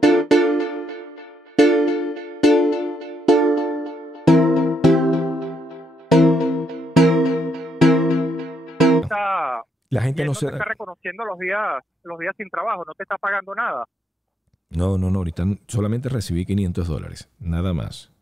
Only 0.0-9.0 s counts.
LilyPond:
\new Staff \with { instrumentName = "Synth stab" } { \time 4/4 \key f \major \tempo 4 = 106 <d' f' a'>16 r16 <d' f' a'>4~ <d' f' a'>16 r4 <d' f' a'>4 r16 | r16 <d' f' a'>4 r8 <d' f' a'>4 r8. <e c' e' bes'>8~ | <e c' e' bes'>16 r16 <e c' e' g'>4~ <e c' e' g'>16 r4 <e c' e' bes'>4 r16 | r16 <e c' e' bes'>4 r8 <e c' e' bes'>4 r8. <e c' e' bes'>16 r16 | }